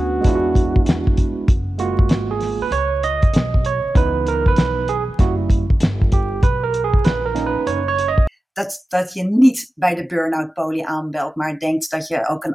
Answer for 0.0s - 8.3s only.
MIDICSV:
0, 0, Header, 1, 6, 480
1, 0, Start_track
1, 0, Key_signature, 6, "major"
1, 0, Tempo, 618557
1, 1150, Time_signature, 4, 2, 24, 8
1, 6421, End_track
2, 0, Start_track
2, 0, Title_t, "Flugelhorn"
2, 0, Program_c, 0, 56
2, 0, Note_on_c, 0, 66, 80
2, 915, Note_off_c, 0, 66, 0
2, 6421, End_track
3, 0, Start_track
3, 0, Title_t, "Tine electric piano"
3, 0, Program_c, 1, 4
3, 0, Note_on_c, 1, 57, 65
3, 0, Note_on_c, 1, 59, 61
3, 0, Note_on_c, 1, 61, 55
3, 0, Note_on_c, 1, 62, 59
3, 0, Note_on_c, 1, 66, 73
3, 157, Note_off_c, 1, 57, 0
3, 161, Note_on_c, 1, 56, 62
3, 164, Note_off_c, 1, 59, 0
3, 172, Note_off_c, 1, 61, 0
3, 178, Note_on_c, 1, 59, 55
3, 180, Note_off_c, 1, 62, 0
3, 189, Note_off_c, 1, 66, 0
3, 193, Note_on_c, 1, 62, 57
3, 208, Note_on_c, 1, 64, 59
3, 226, Note_on_c, 1, 65, 51
3, 273, Note_on_c, 1, 66, 69
3, 274, Note_off_c, 1, 65, 0
3, 1116, Note_off_c, 1, 56, 0
3, 1125, Note_off_c, 1, 59, 0
3, 1132, Note_off_c, 1, 62, 0
3, 1140, Note_off_c, 1, 64, 0
3, 1173, Note_off_c, 1, 66, 0
3, 1383, Note_on_c, 1, 56, 54
3, 1389, Note_on_c, 1, 58, 48
3, 1394, Note_on_c, 1, 65, 61
3, 1395, Note_on_c, 1, 66, 86
3, 1792, Note_on_c, 1, 68, 72
3, 1801, Note_off_c, 1, 66, 0
3, 2035, Note_on_c, 1, 71, 88
3, 2036, Note_off_c, 1, 68, 0
3, 2075, Note_off_c, 1, 56, 0
3, 2078, Note_off_c, 1, 58, 0
3, 2081, Note_off_c, 1, 65, 0
3, 2113, Note_on_c, 1, 73, 94
3, 2117, Note_off_c, 1, 71, 0
3, 2358, Note_on_c, 1, 75, 100
3, 2359, Note_off_c, 1, 73, 0
3, 2840, Note_on_c, 1, 73, 85
3, 2848, Note_off_c, 1, 75, 0
3, 3062, Note_on_c, 1, 52, 56
3, 3068, Note_on_c, 1, 59, 50
3, 3072, Note_on_c, 1, 63, 59
3, 3082, Note_off_c, 1, 73, 0
3, 3082, Note_on_c, 1, 71, 89
3, 3323, Note_off_c, 1, 71, 0
3, 3324, Note_on_c, 1, 70, 85
3, 3475, Note_on_c, 1, 71, 99
3, 3478, Note_off_c, 1, 70, 0
3, 3755, Note_off_c, 1, 52, 0
3, 3758, Note_off_c, 1, 59, 0
3, 3760, Note_off_c, 1, 63, 0
3, 3795, Note_on_c, 1, 68, 86
3, 3804, Note_off_c, 1, 71, 0
3, 3902, Note_off_c, 1, 68, 0
3, 4025, Note_on_c, 1, 55, 54
3, 4029, Note_on_c, 1, 58, 49
3, 4037, Note_on_c, 1, 64, 58
3, 4039, Note_on_c, 1, 66, 78
3, 4145, Note_off_c, 1, 66, 0
3, 4374, Note_off_c, 1, 55, 0
3, 4377, Note_off_c, 1, 58, 0
3, 4381, Note_off_c, 1, 64, 0
3, 4760, Note_on_c, 1, 67, 76
3, 4992, Note_on_c, 1, 71, 88
3, 5002, Note_off_c, 1, 67, 0
3, 5140, Note_off_c, 1, 71, 0
3, 5150, Note_on_c, 1, 70, 85
3, 5299, Note_off_c, 1, 70, 0
3, 5310, Note_on_c, 1, 68, 82
3, 5459, Note_off_c, 1, 68, 0
3, 5471, Note_on_c, 1, 71, 88
3, 5619, Note_off_c, 1, 71, 0
3, 5630, Note_on_c, 1, 70, 80
3, 5698, Note_on_c, 1, 58, 57
3, 5704, Note_on_c, 1, 61, 53
3, 5706, Note_on_c, 1, 63, 62
3, 5791, Note_on_c, 1, 71, 87
3, 5795, Note_off_c, 1, 70, 0
3, 5951, Note_on_c, 1, 73, 92
3, 5955, Note_off_c, 1, 71, 0
3, 6051, Note_off_c, 1, 58, 0
3, 6054, Note_off_c, 1, 61, 0
3, 6055, Note_off_c, 1, 63, 0
3, 6106, Note_off_c, 1, 73, 0
3, 6115, Note_on_c, 1, 73, 93
3, 6272, Note_on_c, 1, 75, 93
3, 6277, Note_off_c, 1, 73, 0
3, 6421, Note_off_c, 1, 75, 0
3, 6421, End_track
4, 0, Start_track
4, 0, Title_t, "Upright bass"
4, 0, Program_c, 2, 32
4, 0, Note_on_c, 2, 38, 88
4, 178, Note_off_c, 2, 38, 0
4, 189, Note_on_c, 2, 40, 91
4, 645, Note_off_c, 2, 40, 0
4, 670, Note_on_c, 2, 40, 89
4, 1047, Note_off_c, 2, 40, 0
4, 1150, Note_on_c, 2, 30, 89
4, 1623, Note_off_c, 2, 30, 0
4, 1623, Note_on_c, 2, 32, 85
4, 2003, Note_off_c, 2, 32, 0
4, 2100, Note_on_c, 2, 37, 85
4, 2561, Note_off_c, 2, 37, 0
4, 2587, Note_on_c, 2, 35, 86
4, 2965, Note_off_c, 2, 35, 0
4, 3068, Note_on_c, 2, 37, 101
4, 3525, Note_off_c, 2, 37, 0
4, 3545, Note_on_c, 2, 35, 86
4, 3924, Note_off_c, 2, 35, 0
4, 4029, Note_on_c, 2, 30, 96
4, 4486, Note_off_c, 2, 30, 0
4, 4504, Note_on_c, 2, 31, 79
4, 4963, Note_off_c, 2, 31, 0
4, 4989, Note_on_c, 2, 35, 93
4, 5446, Note_off_c, 2, 35, 0
4, 5469, Note_on_c, 2, 34, 90
4, 5847, Note_off_c, 2, 34, 0
4, 5947, Note_on_c, 2, 30, 85
4, 6405, Note_off_c, 2, 30, 0
4, 6421, End_track
5, 0, Start_track
5, 0, Title_t, "Muted upright bass strokes"
5, 1062, Note_on_c, 9, 29, 42
5, 1139, Note_off_c, 9, 29, 0
5, 2022, Note_on_c, 9, 29, 40
5, 2100, Note_off_c, 9, 29, 0
5, 2984, Note_on_c, 9, 29, 42
5, 3062, Note_off_c, 9, 29, 0
5, 3945, Note_on_c, 9, 29, 44
5, 4022, Note_off_c, 9, 29, 0
5, 5866, Note_on_c, 9, 29, 43
5, 5943, Note_off_c, 9, 29, 0
5, 6421, End_track
6, 0, Start_track
6, 0, Title_t, "Drums"
6, 188, Note_on_c, 9, 42, 85
6, 191, Note_on_c, 9, 36, 87
6, 203, Note_on_c, 9, 38, 33
6, 266, Note_off_c, 9, 42, 0
6, 268, Note_off_c, 9, 36, 0
6, 281, Note_off_c, 9, 38, 0
6, 429, Note_on_c, 9, 36, 82
6, 436, Note_on_c, 9, 42, 75
6, 507, Note_off_c, 9, 36, 0
6, 513, Note_off_c, 9, 42, 0
6, 588, Note_on_c, 9, 36, 91
6, 666, Note_off_c, 9, 36, 0
6, 669, Note_on_c, 9, 42, 85
6, 690, Note_on_c, 9, 38, 109
6, 747, Note_off_c, 9, 42, 0
6, 767, Note_off_c, 9, 38, 0
6, 831, Note_on_c, 9, 36, 86
6, 909, Note_off_c, 9, 36, 0
6, 911, Note_on_c, 9, 42, 67
6, 915, Note_on_c, 9, 36, 83
6, 989, Note_off_c, 9, 42, 0
6, 993, Note_off_c, 9, 36, 0
6, 1150, Note_on_c, 9, 36, 121
6, 1150, Note_on_c, 9, 42, 79
6, 1227, Note_off_c, 9, 36, 0
6, 1227, Note_off_c, 9, 42, 0
6, 1387, Note_on_c, 9, 42, 66
6, 1465, Note_off_c, 9, 42, 0
6, 1543, Note_on_c, 9, 36, 92
6, 1620, Note_off_c, 9, 36, 0
6, 1623, Note_on_c, 9, 42, 75
6, 1637, Note_on_c, 9, 38, 109
6, 1701, Note_off_c, 9, 42, 0
6, 1714, Note_off_c, 9, 38, 0
6, 1866, Note_on_c, 9, 46, 54
6, 1875, Note_on_c, 9, 38, 35
6, 1944, Note_off_c, 9, 46, 0
6, 1953, Note_off_c, 9, 38, 0
6, 2109, Note_on_c, 9, 42, 83
6, 2187, Note_off_c, 9, 42, 0
6, 2354, Note_on_c, 9, 42, 73
6, 2432, Note_off_c, 9, 42, 0
6, 2502, Note_on_c, 9, 42, 46
6, 2505, Note_on_c, 9, 36, 95
6, 2579, Note_off_c, 9, 42, 0
6, 2583, Note_off_c, 9, 36, 0
6, 2589, Note_on_c, 9, 42, 92
6, 2609, Note_on_c, 9, 38, 108
6, 2666, Note_off_c, 9, 42, 0
6, 2687, Note_off_c, 9, 38, 0
6, 2749, Note_on_c, 9, 36, 79
6, 2826, Note_off_c, 9, 36, 0
6, 2829, Note_on_c, 9, 42, 70
6, 2907, Note_off_c, 9, 42, 0
6, 3068, Note_on_c, 9, 36, 119
6, 3070, Note_on_c, 9, 42, 82
6, 3145, Note_off_c, 9, 36, 0
6, 3147, Note_off_c, 9, 42, 0
6, 3310, Note_on_c, 9, 42, 68
6, 3388, Note_off_c, 9, 42, 0
6, 3461, Note_on_c, 9, 36, 85
6, 3539, Note_off_c, 9, 36, 0
6, 3542, Note_on_c, 9, 42, 78
6, 3555, Note_on_c, 9, 38, 113
6, 3619, Note_off_c, 9, 42, 0
6, 3633, Note_off_c, 9, 38, 0
6, 3787, Note_on_c, 9, 42, 71
6, 3865, Note_off_c, 9, 42, 0
6, 4028, Note_on_c, 9, 36, 87
6, 4028, Note_on_c, 9, 42, 76
6, 4043, Note_on_c, 9, 38, 31
6, 4106, Note_off_c, 9, 36, 0
6, 4106, Note_off_c, 9, 42, 0
6, 4120, Note_off_c, 9, 38, 0
6, 4265, Note_on_c, 9, 36, 86
6, 4270, Note_on_c, 9, 42, 74
6, 4343, Note_off_c, 9, 36, 0
6, 4348, Note_off_c, 9, 42, 0
6, 4425, Note_on_c, 9, 36, 90
6, 4502, Note_off_c, 9, 36, 0
6, 4504, Note_on_c, 9, 42, 98
6, 4525, Note_on_c, 9, 38, 116
6, 4582, Note_off_c, 9, 42, 0
6, 4602, Note_off_c, 9, 38, 0
6, 4668, Note_on_c, 9, 36, 76
6, 4746, Note_off_c, 9, 36, 0
6, 4748, Note_on_c, 9, 42, 68
6, 4753, Note_on_c, 9, 36, 85
6, 4826, Note_off_c, 9, 42, 0
6, 4830, Note_off_c, 9, 36, 0
6, 4988, Note_on_c, 9, 36, 118
6, 4988, Note_on_c, 9, 42, 80
6, 5065, Note_off_c, 9, 42, 0
6, 5066, Note_off_c, 9, 36, 0
6, 5229, Note_on_c, 9, 42, 65
6, 5307, Note_off_c, 9, 42, 0
6, 5382, Note_on_c, 9, 36, 91
6, 5460, Note_off_c, 9, 36, 0
6, 5467, Note_on_c, 9, 42, 77
6, 5480, Note_on_c, 9, 38, 110
6, 5544, Note_off_c, 9, 42, 0
6, 5558, Note_off_c, 9, 38, 0
6, 5710, Note_on_c, 9, 42, 75
6, 5719, Note_on_c, 9, 38, 32
6, 5787, Note_off_c, 9, 42, 0
6, 5796, Note_off_c, 9, 38, 0
6, 5951, Note_on_c, 9, 42, 82
6, 6029, Note_off_c, 9, 42, 0
6, 6196, Note_on_c, 9, 42, 79
6, 6273, Note_off_c, 9, 42, 0
6, 6346, Note_on_c, 9, 36, 91
6, 6421, Note_off_c, 9, 36, 0
6, 6421, End_track
0, 0, End_of_file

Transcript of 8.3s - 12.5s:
dat, dat je niet bij de burn-out poli aanbelt, maar denkt dat je ook een